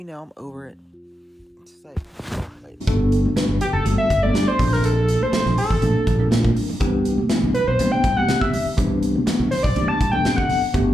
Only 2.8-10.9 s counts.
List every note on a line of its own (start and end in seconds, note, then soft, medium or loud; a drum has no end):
2.87 3.25 G1 medium
2.87 3.28 G3 loud
2.87 3.28 B3 loud
2.87 3.28 D4 medium
2.87 3.28 F#4 medium
2.87 3.28 A4 loud
2.87 kick loud
2.87 closed hi-hat medium
3.12 closed hi-hat medium
3.26 high conga medium
3.36 3.57 G3 medium
3.36 3.57 B3 medium
3.36 3.57 D4 medium
3.36 3.57 F#4 medium
3.36 3.57 B4 medium
3.36 muted fingered electric bass stroke soft
3.36 snare loud
3.36 closed hi-hat medium
3.49 3.58 G1 medium
3.60 3.67 F#4 soft
3.60 3.67 G4 medium
3.60 3.67 A4 soft
3.60 closed hi-hat medium
3.60 low conga medium
3.73 3.83 F#1 medium
3.73 3.84 A4 medium
3.84 3.95 G1 medium
3.84 4.06 G3 medium
3.84 4.06 B3 medium
3.84 4.06 D4 medium
3.84 4.06 F#4 medium
3.84 4.06 A4 medium
3.84 closed hi-hat medium
3.84 high conga medium
3.98 4.24 E5 loud
4.09 4.29 G1 medium
4.09 4.16 F#4 soft
4.09 4.16 A4 soft
4.09 kick medium
4.09 closed hi-hat medium
4.22 4.59 G3 medium
4.22 4.59 B3 medium
4.22 4.58 D4 medium
4.22 4.59 F#4 medium
4.22 4.58 A4 medium
4.22 4.49 D5 loud
4.22 high conga medium
4.34 4.44 G2 medium
4.34 snare medium
4.34 closed hi-hat medium
4.48 4.74 C5 medium
4.58 5.16 A#1 medium
4.58 5.20 F3 medium
4.58 5.20 A#3 medium
4.58 5.20 C4 medium
4.58 5.21 D4 medium
4.58 5.21 A4 medium
4.58 kick medium
4.58 open hi-hat medium
4.58 low conga medium
4.72 4.86 A#4 medium
4.72 snare soft
4.84 5.24 A4 loud
4.84 closed hi-hat medium
5.08 closed hi-hat medium
5.21 5.58 C5 medium
5.21 high conga medium
5.32 5.53 F3 medium
5.32 5.53 A#3 medium
5.32 5.53 C4 medium
5.32 5.53 D4 medium
5.32 5.53 A4 medium
5.32 muted fingered electric bass stroke soft
5.32 snare loud
5.32 closed hi-hat medium
5.46 5.55 A#1 medium
5.46 snare soft
5.57 5.64 D4 soft
5.57 6.28 A4 medium
5.57 5.64 A#4 soft
5.57 open hi-hat medium
5.57 low conga medium
5.70 5.79 A1 medium
5.70 kick medium
5.81 5.92 A#1 medium
5.81 6.02 F3 medium
5.81 6.02 A#3 medium
5.81 6.03 C4 medium
5.81 6.02 D4 medium
5.81 6.03 A4 medium
5.81 closed hi-hat medium
5.81 high conga medium
6.07 6.26 A#1 medium
6.07 kick medium
6.07 closed hi-hat medium
6.07 low conga medium
6.19 6.70 F3 medium
6.19 6.70 A#3 medium
6.19 6.70 C4 medium
6.19 6.70 D4 medium
6.19 6.70 A#4 medium
6.19 high conga soft
6.31 6.50 A#2 medium
6.31 snare medium
6.31 closed hi-hat medium
6.31 high conga medium
6.45 kick medium
6.45 high conga medium
6.56 open hi-hat medium
6.56 low conga medium
6.69 muted fingered electric bass stroke soft
6.69 low conga medium
6.80 7.18 C2 medium
6.80 7.21 E3 loud
6.80 7.22 B3 medium
6.80 7.21 C4 medium
6.80 7.22 D4 medium
6.80 7.22 G4 loud
6.80 kick loud
6.80 closed hi-hat medium
7.05 closed hi-hat medium
7.18 high conga medium
7.29 7.50 E3 medium
7.29 7.50 B3 medium
7.29 7.50 C4 medium
7.29 7.50 D4 medium
7.29 7.50 E4 medium
7.29 muted fingered electric bass stroke soft
7.29 snare loud
7.29 closed hi-hat medium
7.43 7.52 C2 medium
7.54 7.60 D4 soft
7.54 7.61 G4 soft
7.54 7.66 B4 medium
7.54 closed hi-hat medium
7.54 low conga medium
7.67 7.77 B1 medium
7.67 7.93 C5 medium
7.79 7.89 C2 medium
7.79 8.00 E3 medium
7.79 8.00 B3 medium
7.79 8.00 C4 medium
7.79 8.00 D4 medium
7.79 8.00 G4 medium
7.79 closed hi-hat medium
7.79 high conga medium
7.92 8.16 G5 medium
8.04 8.23 C2 medium
8.04 kick medium
8.04 closed hi-hat medium
8.16 8.67 E3 medium
8.16 8.67 B3 medium
8.16 8.67 C4 medium
8.16 8.67 D4 medium
8.16 8.67 G4 medium
8.16 8.43 F#5 medium
8.16 high conga medium
8.28 8.47 C3 medium
8.28 snare medium
8.28 closed hi-hat medium
8.41 8.66 E5 medium
8.41 kick medium
8.53 open hi-hat medium
8.53 low conga medium
8.66 muted fingered electric bass stroke soft
8.77 9.15 C2 medium
8.77 9.18 E3 medium
8.77 9.18 B3 medium
8.77 9.18 C4 loud
8.77 9.18 D4 medium
8.77 9.18 G4 loud
8.77 kick loud
8.77 closed hi-hat medium
9.03 closed hi-hat medium
9.16 high conga medium
9.26 9.47 E3 medium
9.26 9.47 B3 medium
9.26 9.47 C4 medium
9.26 9.47 D4 medium
9.26 9.47 F#4 medium
9.26 muted fingered electric bass stroke soft
9.26 snare loud
9.26 closed hi-hat medium
9.40 9.49 C2 medium
9.51 9.57 D4 soft
9.51 9.57 F#4 soft
9.51 9.63 C5 medium
9.51 snare soft
9.51 open hi-hat medium
9.51 low conga medium
9.63 9.73 B1 medium
9.63 9.90 D5 medium
9.63 kick medium
9.75 9.86 C2 medium
9.75 9.96 E3 medium
9.75 9.96 B3 medium
9.75 9.96 C4 medium
9.75 9.96 D4 medium
9.75 9.96 G4 medium
9.75 closed hi-hat medium
9.75 high conga medium
9.88 10.11 A5 loud
10.00 10.19 C2 medium
10.00 kick medium
10.00 closed hi-hat medium
10.12 10.64 E3 medium
10.12 10.64 B3 medium
10.12 10.64 C4 medium
10.12 10.64 D4 medium
10.12 10.64 A4 medium
10.12 10.38 G5 medium
10.12 high conga medium
10.25 10.44 C3 medium
10.25 snare medium
10.25 closed hi-hat medium
10.36 10.62 F#5 medium
10.36 kick medium
10.49 open hi-hat medium
10.49 low conga medium
10.63 muted fingered electric bass stroke soft
10.74 10.93 G1 medium
10.74 10.93 A3 medium
10.74 10.93 B3 medium
10.74 10.93 D4 loud
10.74 10.93 F#4 loud
10.74 10.93 G4 loud
10.74 kick loud
10.74 closed hi-hat medium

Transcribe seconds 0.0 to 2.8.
know I'm over it. Just like, wait a